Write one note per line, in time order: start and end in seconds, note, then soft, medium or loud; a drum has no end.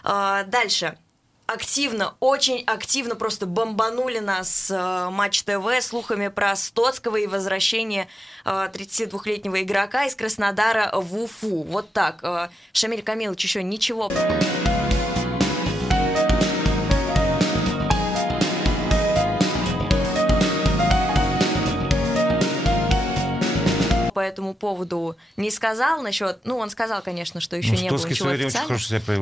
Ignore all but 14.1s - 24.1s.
14.10 15.91 F3 medium
14.10 15.86 G#3 medium
14.10 15.87 B3 medium
14.10 15.87 C#4 medium
14.10 15.87 F4 medium
14.10 15.87 G#4 medium
14.10 15.87 B4 medium
14.10 15.88 B4 medium
14.10 15.89 B4 medium
14.10 15.89 F5 medium
14.10 15.89 C#6 medium
14.15 14.91 C#4 medium
14.15 14.62 D#4 medium
14.15 14.67 D#5 medium
14.15 closed hi-hat medium
14.29 14.38 D#2 medium
14.41 14.55 F#4 medium
14.41 snare loud
14.41 closed hi-hat loud
14.41 tambourine medium
14.55 15.65 G#4 medium
14.65 14.95 C#2 medium
14.65 15.15 B3 medium
14.65 15.61 F4 loud
14.65 15.62 F5 medium
14.65 kick medium
14.65 closed hi-hat medium
14.91 15.41 C#4 medium
14.91 kick loud
14.91 closed hi-hat medium
15.16 15.35 B1 medium
15.16 15.97 B3 medium
15.16 closed hi-hat medium
15.41 15.51 C#2 medium
15.41 15.97 C#4 medium
15.41 snare loud
15.41 closed hi-hat medium
15.41 tambourine medium
15.66 15.76 G#1 medium
15.66 15.97 G#4 medium
15.66 open hi-hat medium
15.80 15.88 B1 medium
15.90 16.01 F#1 loud
15.90 17.91 D#3 medium
15.90 17.38 F#3 medium
15.90 17.38 A#3 medium
15.90 17.38 C#4 medium
15.90 17.87 D#4 medium
15.90 17.38 D#4 medium
15.90 16.13 F#4 loud
15.90 17.87 F#4 medium
15.90 17.87 A#4 medium
15.90 17.89 A#4 medium
15.90 17.39 A#4 medium
15.90 23.87 D#5 medium
15.90 16.14 F#5 loud
15.90 17.89 D#6 medium
15.90 kick loud
15.90 closed hi-hat medium
16.14 16.90 C#4 medium
16.14 16.86 D#4 medium
16.14 16.86 D#5 medium
16.14 closed hi-hat medium
16.29 16.38 A#1 medium
16.29 kick medium
16.41 17.66 F#4 medium
16.41 snare loud
16.41 closed hi-hat loud
16.41 tambourine medium
16.66 16.95 G#1 medium
16.66 17.15 A#3 medium
16.66 kick medium
16.66 closed hi-hat medium
16.89 17.07 C#4 medium
16.89 17.40 C#4 medium
16.89 17.10 C#5 medium
16.89 kick medium
16.89 closed hi-hat medium
17.08 17.15 F4 medium
17.08 17.16 F5 medium
17.14 17.35 F#1 loud
17.14 17.97 A#3 medium
17.14 17.61 D#4 medium
17.14 17.62 D#5 medium
17.14 kick medium
17.14 closed hi-hat medium
17.40 17.89 F#3 soft
17.40 17.91 A#3 soft
17.40 17.91 C#4 soft
17.40 17.97 C#4 medium
17.40 17.91 D#4 soft
17.40 17.91 A#4 medium
17.40 snare loud
17.40 closed hi-hat medium
17.40 tambourine medium
17.55 17.63 G#1 loud
17.66 17.76 F#1 medium
17.66 18.41 F#4 medium
17.66 closed hi-hat medium
17.80 17.88 G1 medium
17.90 18.01 G#1 loud
17.90 19.91 D#3 medium
17.90 19.86 F#3 medium
17.90 19.87 G#3 medium
17.90 19.87 B3 medium
17.90 19.87 D#4 medium
17.90 18.14 G#4 loud
17.90 19.87 G#4 medium
17.90 19.89 G#4 medium
17.90 19.88 G#4 medium
17.90 18.14 G#5 loud
17.90 19.89 B5 medium
17.90 kick loud
17.90 closed hi-hat medium
18.15 18.91 D#4 medium
18.15 18.86 F4 loud
18.15 18.93 F5 medium
18.15 closed hi-hat medium
18.30 18.38 B1 medium
18.41 19.66 F#4 medium
18.41 snare loud
18.41 closed hi-hat loud
18.41 tambourine medium
18.66 18.95 A#1 loud
18.66 19.15 B3 medium
18.66 kick medium
18.66 closed hi-hat medium
18.90 19.14 D#4 medium
18.90 19.41 D#4 medium
18.90 19.17 D#5 medium
18.90 kick medium
18.90 closed hi-hat medium
19.15 19.35 G#1 medium
19.15 19.97 B3 medium
19.15 19.62 F4 medium
19.15 19.62 F5 medium
19.15 closed hi-hat medium
19.41 19.96 D#4 medium
19.41 snare loud
19.41 closed hi-hat medium
19.41 tambourine medium
19.55 19.63 A#1 medium
19.66 19.76 E1 loud
19.66 20.41 F#4 medium
19.66 closed hi-hat medium
19.80 19.88 F1 medium
19.89 20.01 F#1 loud
19.89 21.91 D#3 medium
19.89 21.86 F#3 medium
19.89 21.87 A#3 medium
19.89 20.13 C#4 medium
19.89 21.87 C#4 medium
19.89 21.87 D#4 medium
19.89 21.87 F#4 medium
19.89 23.87 A#4 medium
19.89 21.88 A#4 medium
19.89 20.16 C#5 medium
19.89 21.89 D#6 medium
19.89 kick loud
19.89 closed hi-hat medium
20.05 closed hi-hat medium
20.15 20.91 C#4 medium
20.15 20.75 D#4 medium
20.15 20.81 D#5 medium
20.15 closed hi-hat medium
20.29 20.38 A#1 medium
20.29 kick medium
20.41 21.66 F#4 medium
20.41 snare loud
20.41 closed hi-hat loud
20.41 tambourine medium
20.66 20.95 G#1 medium
20.66 21.16 A#3 medium
20.66 kick medium
20.66 closed hi-hat medium
20.78 20.89 F4 medium
20.78 20.91 F5 loud
20.78 closed hi-hat medium
20.90 21.41 C#4 medium
20.90 21.08 F#4 loud
20.90 21.08 F#5 loud
20.90 kick medium
20.90 closed hi-hat medium
21.09 21.15 G#4 medium
21.09 21.16 G#5 medium
21.15 21.35 F#1 medium
21.15 22.66 A#3 medium
21.15 21.62 F#4 medium
21.15 21.62 F#5 loud
21.15 kick medium
21.15 closed hi-hat medium
21.41 22.16 C#4 medium
21.41 snare loud
21.41 closed hi-hat medium
21.41 tambourine medium
21.55 21.63 G#1 medium
21.66 21.76 E1 medium
21.66 21.97 F#4 medium
21.66 closed hi-hat medium
21.80 21.88 F1 medium
21.90 22.01 F#1 medium
21.90 23.37 C#3 medium
21.90 23.91 F3 medium
21.90 23.38 A#3 medium
21.90 23.87 A#3 medium
21.90 22.14 C#4 medium
21.90 23.38 C#4 medium
21.90 23.87 C#4 medium
21.90 23.87 A#4 medium
21.90 23.39 A#4 medium
21.90 22.17 C#5 medium
21.90 23.89 F6 medium
21.90 kick loud
21.90 closed hi-hat medium
22.05 closed hi-hat medium
22.15 22.91 C#4 medium
22.15 22.62 D#4 medium
22.15 22.67 D#5 loud
22.15 closed hi-hat medium
22.30 22.38 A#1 medium
22.41 23.66 F4 medium
22.41 snare loud
22.41 closed hi-hat loud
22.41 tambourine medium
22.65 22.95 G#1 loud
22.65 23.16 A#3 medium
22.65 22.89 F4 medium
22.65 22.92 F5 medium
22.65 kick medium
22.65 closed hi-hat medium
22.90 23.41 C#4 medium
22.90 23.37 F#4 medium
22.90 23.37 F#5 medium
22.90 kick loud
22.90 closed hi-hat medium
23.16 23.35 F#1 medium
23.16 24.10 A#3 medium
23.16 closed hi-hat medium
23.41 23.91 F3 soft
23.41 23.91 A#3 soft
23.41 23.89 C#4 soft
23.41 24.10 C#4 medium
23.41 23.90 F4 soft
23.41 23.91 C#5 medium
23.41 snare medium
23.55 23.63 G#1 medium
23.66 23.76 G#1 medium
23.66 24.10 F4 medium
23.66 snare loud
23.80 23.88 A1 medium
23.80 snare medium
23.90 24.10 A#1 medium
23.90 24.10 F3 medium
23.90 24.10 G#3 medium
23.90 24.10 C#4 medium
23.90 24.10 F4 medium
23.90 24.10 A#4 medium
23.90 24.10 F5 loud
23.90 24.10 G#5 medium
23.90 24.10 C#6 medium
23.90 kick loud
23.90 closed hi-hat medium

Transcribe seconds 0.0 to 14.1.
Дальше активно, очень активно просто бомбанули нас э, Матч ТВ слухами про Стоцкого и возвращение э, 32-летнего игрока из Краснодара в Уфу. Вот так. Э, Шамиль Камилович еще ничего